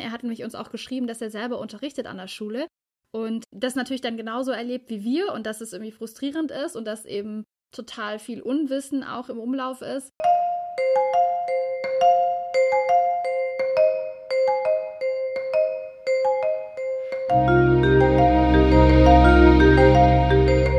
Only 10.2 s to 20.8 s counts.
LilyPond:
<<
  \new Staff \with { instrumentName = "Marimba" } { \time 5/4 \key aes \lydian \tempo 4 = 170 f''8 r4. aes''8 f''8 r4. c''8 | f''8 r4. aes''8 f''8 r4. c''8 | ees''8 r4. aes''8 ees''8 r4. c''8 | ees''8 r4. aes''8 ees''8 r4. c''8 |
\key c \minor f''8 r4. g''8 f''8 r8 g'8 r8 c''8 | f''8 r4. g''8 f''8 r8 g'8 r8 c''8 | }
  \new Staff \with { instrumentName = "Vibraphone" } { \time 5/4 \key aes \lydian r4. c''8 r4. c''8 r4 | r4. c''8 r4. c''8 r4 | r4. c''8 r4. c''8 r4 | r4. c''8 r4. c''8 r4 |
\key c \minor r8 f'8 r8 g'8 c''8 r4. c''8 r8 | r8 f'8 r8 g'8 c''8 r4. c''8 r8 | }
  \new Staff \with { instrumentName = "String section" } { \time 5/4 \key aes \lydian r1 r4 | r1 r4 | r1 r4 | r1 r4 |
\key c \minor <ees' bes'>1~ <ees' bes'>4~ | <ees' bes'>1~ <ees' bes'>8 r8 | }
  \new Staff \with { instrumentName = "Alto flute" } { \time 5/4 \key aes \lydian r1 r4 | r1 r4 | r1 r4 | r1 r4 |
\key c \minor ees'1~ ees'4~ | ees'1~ ees'8 r8 | }
  \new Staff \with { instrumentName = "Double bass section" } { \clef bass \time 5/4 \key aes \lydian r1 r4 | r1 r4 | r1 r4 | r1 r4 |
\key c \minor c,1~ c,4~ | c,1~ c,4 | }
>>